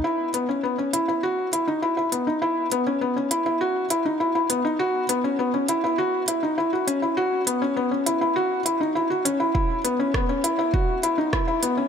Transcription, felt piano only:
\new Staff \with { instrumentName = "Felt piano" } { \time 4/4 \key fis \dorian \tempo 4 = 101 e'8 b16 cis'16 b16 cis'16 e'16 e'16 fis'8 e'16 dis'16 e'16 e'16 b16 dis'16 | e'8 b16 cis'16 b16 cis'16 e'16 e'16 fis'8 e'16 dis'16 e'16 e'16 b16 dis'16 | fis'8 b16 cis'16 b16 cis'16 e'16 e'16 fis'8 e'16 dis'16 e'16 fis'16 cis'16 e'16 | fis'8 b16 cis'16 b16 cis'16 e'16 e'16 fis'8 e'16 dis'16 e'16 fis'16 cis'16 e'16 |
e'8 b16 cis'16 b16 cis'16 e'16 e'16 fis'8 e'16 dis'16 e'16 e'16 b16 cis'16 | }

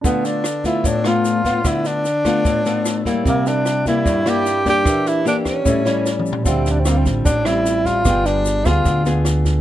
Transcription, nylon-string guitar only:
\new Staff \with { instrumentName = "Nylon-string guitar" } { \time 4/4 \key d \minor \tempo 4 = 150 << { <a b f'>4 r8 <a b f'>4 <a b f'>4 <a b f'>8 | <a b f'>4 r8 <a b f'>4 <a b f'>4 <g bes e'>8~ | <g bes e'>4. <g bes e'>4 <g bes e'>4 <bes d' g'>8~ | <bes d' g'>4 <bes d' g'>4 <g cis' e'>8 <g cis' e'>4. |
<g c' f'>4 <g c' f'>4 r8 <g c'>4. | <b f' aes'>4. <b f' aes'>4 <b f' aes'>4. | } \\ { d2 a,2 | d2 a,2 | c2 g,2 | e2 a,2 |
d2 a,2 | g2 d2 | } >> }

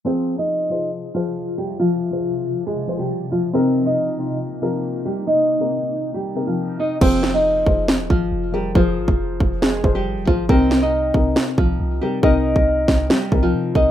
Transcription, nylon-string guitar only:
\new Staff \with { instrumentName = "Nylon-string guitar" } { \time 4/4 \key f \minor \tempo 4 = 138 <c' c''>8. <ees' ees''>4~ <ees' ees''>16 r8 <f f'>4 <g g'>8 | <f f'>2 <aes aes'>8. <g g'>8. <f f'>8 | <c' c''>8. <ees' ees''>4~ <ees' ees''>16 r8 <f f'>4 <g g'>8 | <ees' ees''>2 <g g'>8. <f f'>8. <ees' ees''>8 |
<c' c''>8. <ees' ees''>4~ <ees' ees''>16 r8 <f f'>4 <g g'>8 | <f f'>2 <aes aes'>8. <g g'>8. <f f'>8 | <c' c''>8. <ees' ees''>4~ <ees' ees''>16 r8 <f f'>4 <g g'>8 | <ees' ees''>2 <g g'>8. <f f'>8. <ees' ees''>8 | }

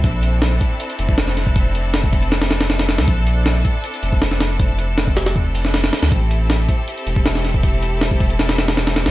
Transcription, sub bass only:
\new Staff \with { instrumentName = "Sub bass" } { \clef bass \time 4/4 \key bes \lydian \tempo 4 = 158 bes,,4. r4 f,,4.~ | f,,2.~ f,,8. d,16 | bes,,4. r4 f,,4.~ | f,,2.~ f,,8 r16 d,16 |
a,,4. r4 e,,4.~ | e,,2.~ e,,8. d,16 | }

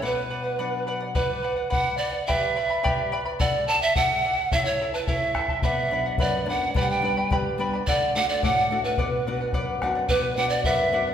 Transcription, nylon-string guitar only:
\new Staff \with { instrumentName = "Nylon-string guitar" } { \time 2/4 \key b \minor \tempo 4 = 107 b,4 <fis b d'>4 | r2 | r2 | r2 |
r2 | b,8 <fis b d'>8 fis,8 <fis b d'>8 | g,8 <g b d'>8 d8 <g b d'>8 | d8 <a d' fis'>8 a,8 <a d' fis'>8 |
b,8 <b d' fis'>8 fis,8 <b d' fis'>8 | b,8 <b d' fis'>8 fis,8 <b d' fis'>8 | }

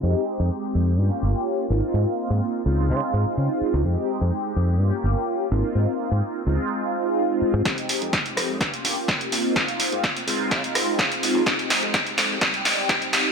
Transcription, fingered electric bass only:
\new Staff \with { instrumentName = "Fingered electric bass" } { \clef bass \time 4/4 \key f \minor \tempo 4 = 126 f,16 r8 f,16 r8 f,8 g,16 r16 g,,16 r8. aes,,16 r16 | aes,16 r8 aes,16 r8 des,8 des16 r16 aes,16 r16 des16 r8 des,16 | f,16 r8 f,16 r8 f,8 g,16 r16 g,,16 r8. aes,,16 r16 | aes,16 r8 aes,16 r8 des,16 r2 aes,16 |
r8. f,16 r8 f,8 g,16 r16 g,,16 r8. aes,,16 r16 | aes,16 r8 aes,16 r8 des,8 des16 r16 aes,16 r16 des16 r8 des,16 | f,16 r8 f,16 r8 f,8 g,16 r16 g,,16 r8. aes,,16 r16 | }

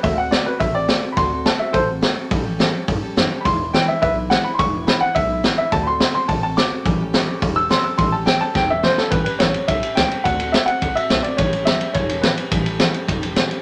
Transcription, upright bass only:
\new Staff \with { instrumentName = "Upright bass" } { \clef bass \time 4/4 \key a \mixolydian \tempo 4 = 212 d,4. r8 a,,4. r8 | d,4. r8 a,,4. r8 | a,,4. r8 g,,8 r8 fis,,8 r8 | e,,4. r8 b,,4. r8 |
e,,4. r8 b,,4. r8 | d,4. r8 a,,4. r8 | a,,4. r8 e,,4. r8 | a,,4. r8 e,,4. r8 |
a,,8 r8 a,,8 r8 b,,8 r8 cis,8 r8 | d,4. r8 c,8 r8 b,,8 r8 | a,,4. r8 e,,4. r8 | a,,4. r8 e,,4. r8 | }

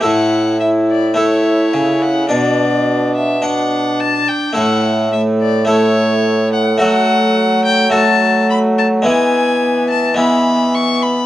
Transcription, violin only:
\new Staff \with { instrumentName = "Violin" } { \time 4/4 \key a \mixolydian \tempo 4 = 107 fis''4 e''8 d''8 cis''4. fis''8 | d''4. e''8 fis''4 a''8 g''8 | fis''4 e''8 d''8 cis''4. fis''8 | fis''4. g''8 a''4 b''8 a''8 |
gis''4. a''8 b''4 cis'''8 b''8 | }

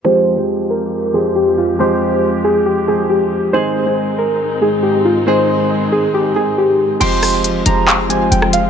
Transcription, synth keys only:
\new Staff \with { instrumentName = "Synth keys" } { \time 4/4 \key f \minor \tempo 4 = 138 c''4 r8 bes'4 aes'8 g'8 f'8 | c''4 r8 aes'8 g'8 aes'8 g'4 | c''4 r8 bes'4 aes'8 g'8 f'8 | c''4 r8 aes'8 g'8 aes'8 g'4 |
c'''4 r8 bes''4 aes''8 g''8 f''8 | }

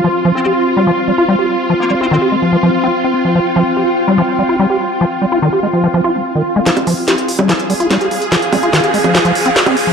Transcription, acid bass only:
\new Staff \with { instrumentName = "Acid bass" } { \clef bass \time 4/4 \key f \minor \tempo 4 = 145 f16 r16 f16 r16 g'16 r8 g16 f16 r16 g16 f'16 g16 g'16 r8 | f16 r16 g16 f'16 ees16 g'16 aes16 f16 f16 f16 r16 c'16 r16 c'16 r16 f16 | f16 r16 f16 r16 g'16 r8 g16 f16 r16 g16 f'16 g16 g'16 r8 | f16 r16 g16 f'16 ees16 g'16 aes16 f16 f16 f16 f'16 f16 r16 ees16 r16 aes16 |
f16 r16 f16 r16 g'16 r8 g16 f16 r16 g16 f'16 g16 g'16 r8 | f16 r16 g16 f'16 ees16 g'16 aes16 f16 f16 f16 r16 c'16 r16 c'16 r16 f16 | }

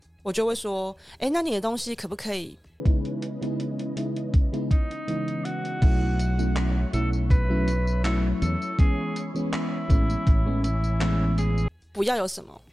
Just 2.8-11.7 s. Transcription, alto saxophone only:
\new Staff \with { instrumentName = "Alto saxophone" } { \time 4/4 \key b \mixolydian \tempo 4 = 81 r2 r8 dis'4 fis'8~ | fis'4. a'8 b'4 a'8 a'8 | gis'8 r8 e'4. e'4 gis'8 | }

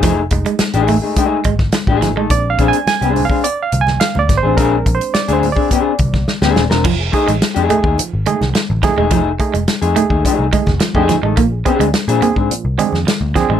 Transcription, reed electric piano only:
<<
  \new Staff \with { instrumentName = "Reed electric piano" } { \time 4/4 \key bes \major \tempo 4 = 106 c''16 r2. r8. | \tuplet 3/2 { d''8 f''8 aes''8 aes''4 f''8 d''8 f''8 aes''8 f''8 d''8 c''8 } | \tuplet 3/2 { bes'4 c''8 d''8 c''8 d''8~ } d''4 r4 | r16 <ees' gis'>16 <a ees' gis'>16 r16 <ees' gis'>16 r16 <a ees' gis'>16 r8. <a ees' gis'>16 <ees' gis'>16 r8 <a ees' gis'>16 r16 |
r16 <ees' gis'>16 <a ees' gis'>16 r16 <ees' gis'>16 r16 <a ees' gis'>16 r8. <a ees' gis'>16 <ees' gis'>16 r16 <a ees' gis'>16 <ees' gis'>16 r16 | r16 <d' aes'>16 <c' d' aes'>16 r16 <d' aes'>16 r16 <c' d' aes'>16 r8. <c' d' aes'>16 <d' aes'>16 r8 <c' d' aes'>16 r16 | }
  \new Staff \with { instrumentName = "Reed electric piano" } { \clef bass \time 4/4 \key bes \major r8 <gis a ees'>4. <gis a ees'>8 r4. | <aes c' d'>4. <aes c' d'>8 r2 | <aes c' d'>4. r2 r8 | f16 r4 f16 r8 f16 r4. r16 |
f16 r4 f16 r8 f16 r8. f16 r8. | <bes, f>16 r4 <bes, f>16 r8 <bes, f>16 r4. r16 | }
>>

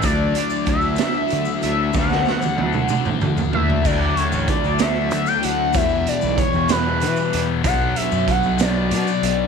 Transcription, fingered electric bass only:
\new Staff \with { instrumentName = "Fingered electric bass" } { \clef bass \time 6/8 \key d \mixolydian \tempo 4. = 63 d,8 r8 d,8 r8 d16 r16 d,8 | d,8 r8 d,8 r8 d16 r16 d,8 | d,8 r16 a,,16 r16 d,8. d16 r16 d,8 | e,8 r16 b,,16 r16 e,8. e16 r16 e,8 |
b,,8 r16 fis,16 r16 b,,8. b,16 r16 b,,8 | }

